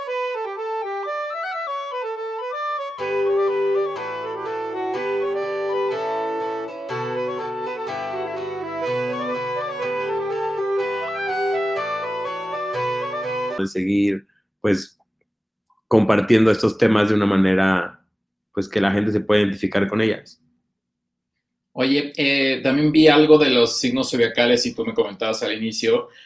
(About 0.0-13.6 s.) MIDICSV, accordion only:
0, 0, Header, 1, 2, 480
1, 0, Start_track
1, 0, Tempo, 488202
1, 52, Time_signature, 2, 2, 24, 8
1, 13356, End_track
2, 0, Start_track
2, 0, Title_t, "Accordion"
2, 0, Program_c, 0, 21
2, 78, Note_on_c, 0, 71, 109
2, 341, Note_off_c, 0, 71, 0
2, 351, Note_on_c, 0, 69, 87
2, 445, Note_off_c, 0, 69, 0
2, 450, Note_on_c, 0, 67, 92
2, 547, Note_off_c, 0, 67, 0
2, 572, Note_on_c, 0, 69, 99
2, 803, Note_off_c, 0, 69, 0
2, 833, Note_on_c, 0, 67, 102
2, 1036, Note_off_c, 0, 67, 0
2, 1052, Note_on_c, 0, 74, 103
2, 1308, Note_off_c, 0, 74, 0
2, 1318, Note_on_c, 0, 76, 85
2, 1409, Note_off_c, 0, 76, 0
2, 1416, Note_on_c, 0, 78, 94
2, 1502, Note_off_c, 0, 78, 0
2, 1513, Note_on_c, 0, 76, 96
2, 1629, Note_off_c, 0, 76, 0
2, 1651, Note_on_c, 0, 73, 89
2, 1887, Note_off_c, 0, 73, 0
2, 1891, Note_on_c, 0, 71, 80
2, 1989, Note_off_c, 0, 71, 0
2, 2003, Note_on_c, 0, 69, 99
2, 2114, Note_off_c, 0, 69, 0
2, 2129, Note_on_c, 0, 69, 83
2, 2366, Note_off_c, 0, 69, 0
2, 2375, Note_on_c, 0, 71, 78
2, 2471, Note_off_c, 0, 71, 0
2, 2493, Note_on_c, 0, 74, 107
2, 2724, Note_off_c, 0, 74, 0
2, 2746, Note_on_c, 0, 73, 104
2, 2837, Note_off_c, 0, 73, 0
2, 2951, Note_on_c, 0, 71, 106
2, 3219, Note_off_c, 0, 71, 0
2, 3232, Note_on_c, 0, 73, 87
2, 3318, Note_off_c, 0, 73, 0
2, 3328, Note_on_c, 0, 74, 92
2, 3418, Note_off_c, 0, 74, 0
2, 3429, Note_on_c, 0, 71, 87
2, 3696, Note_on_c, 0, 74, 89
2, 3698, Note_off_c, 0, 71, 0
2, 3790, Note_off_c, 0, 74, 0
2, 3799, Note_on_c, 0, 73, 74
2, 3904, Note_off_c, 0, 73, 0
2, 3906, Note_on_c, 0, 71, 92
2, 4169, Note_on_c, 0, 69, 81
2, 4177, Note_off_c, 0, 71, 0
2, 4276, Note_off_c, 0, 69, 0
2, 4283, Note_on_c, 0, 67, 82
2, 4377, Note_on_c, 0, 69, 86
2, 4387, Note_off_c, 0, 67, 0
2, 4653, Note_off_c, 0, 69, 0
2, 4661, Note_on_c, 0, 66, 83
2, 4872, Note_off_c, 0, 66, 0
2, 4874, Note_on_c, 0, 71, 96
2, 5139, Note_on_c, 0, 73, 92
2, 5142, Note_off_c, 0, 71, 0
2, 5242, Note_off_c, 0, 73, 0
2, 5256, Note_on_c, 0, 74, 101
2, 5629, Note_off_c, 0, 74, 0
2, 5639, Note_on_c, 0, 71, 88
2, 5825, Note_on_c, 0, 69, 86
2, 5841, Note_off_c, 0, 71, 0
2, 6531, Note_off_c, 0, 69, 0
2, 6788, Note_on_c, 0, 69, 88
2, 7033, Note_off_c, 0, 69, 0
2, 7039, Note_on_c, 0, 71, 85
2, 7152, Note_off_c, 0, 71, 0
2, 7155, Note_on_c, 0, 73, 80
2, 7252, Note_on_c, 0, 69, 86
2, 7263, Note_off_c, 0, 73, 0
2, 7531, Note_off_c, 0, 69, 0
2, 7531, Note_on_c, 0, 71, 92
2, 7626, Note_on_c, 0, 69, 72
2, 7628, Note_off_c, 0, 71, 0
2, 7730, Note_on_c, 0, 67, 101
2, 7739, Note_off_c, 0, 69, 0
2, 7988, Note_on_c, 0, 66, 89
2, 8010, Note_off_c, 0, 67, 0
2, 8093, Note_on_c, 0, 64, 86
2, 8095, Note_off_c, 0, 66, 0
2, 8187, Note_on_c, 0, 66, 77
2, 8213, Note_off_c, 0, 64, 0
2, 8465, Note_on_c, 0, 64, 89
2, 8479, Note_off_c, 0, 66, 0
2, 8669, Note_on_c, 0, 71, 120
2, 8695, Note_off_c, 0, 64, 0
2, 8933, Note_on_c, 0, 73, 92
2, 8960, Note_off_c, 0, 71, 0
2, 9033, Note_on_c, 0, 74, 94
2, 9059, Note_off_c, 0, 73, 0
2, 9119, Note_on_c, 0, 71, 94
2, 9150, Note_off_c, 0, 74, 0
2, 9399, Note_on_c, 0, 74, 97
2, 9425, Note_off_c, 0, 71, 0
2, 9507, Note_on_c, 0, 73, 86
2, 9519, Note_off_c, 0, 74, 0
2, 9623, Note_on_c, 0, 71, 115
2, 9639, Note_off_c, 0, 73, 0
2, 9901, Note_on_c, 0, 69, 78
2, 9916, Note_off_c, 0, 71, 0
2, 10011, Note_off_c, 0, 69, 0
2, 10013, Note_on_c, 0, 67, 87
2, 10119, Note_on_c, 0, 69, 91
2, 10132, Note_off_c, 0, 67, 0
2, 10377, Note_on_c, 0, 67, 83
2, 10403, Note_off_c, 0, 69, 0
2, 10585, Note_on_c, 0, 71, 109
2, 10587, Note_off_c, 0, 67, 0
2, 10833, Note_on_c, 0, 76, 104
2, 10848, Note_off_c, 0, 71, 0
2, 10954, Note_on_c, 0, 79, 100
2, 10968, Note_off_c, 0, 76, 0
2, 11081, Note_off_c, 0, 79, 0
2, 11083, Note_on_c, 0, 78, 119
2, 11341, Note_on_c, 0, 76, 106
2, 11364, Note_off_c, 0, 78, 0
2, 11564, Note_on_c, 0, 74, 108
2, 11570, Note_off_c, 0, 76, 0
2, 11818, Note_on_c, 0, 71, 86
2, 11844, Note_off_c, 0, 74, 0
2, 12042, Note_on_c, 0, 73, 94
2, 12048, Note_off_c, 0, 71, 0
2, 12308, Note_on_c, 0, 74, 86
2, 12322, Note_off_c, 0, 73, 0
2, 12532, Note_off_c, 0, 74, 0
2, 12534, Note_on_c, 0, 71, 115
2, 12797, Note_on_c, 0, 73, 90
2, 12807, Note_off_c, 0, 71, 0
2, 12906, Note_off_c, 0, 73, 0
2, 12906, Note_on_c, 0, 74, 94
2, 13014, Note_off_c, 0, 74, 0
2, 13018, Note_on_c, 0, 71, 99
2, 13262, Note_off_c, 0, 71, 0
2, 13279, Note_on_c, 0, 74, 95
2, 13356, Note_off_c, 0, 74, 0
2, 13356, End_track
0, 0, End_of_file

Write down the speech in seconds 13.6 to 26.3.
De seguir, pues, compartiendo estos temas de una manera, pues, que la gente se pueda identificar con ellas. Oye, eh, también vi algo de los signos zodiacales y tú me comentabas al inicio,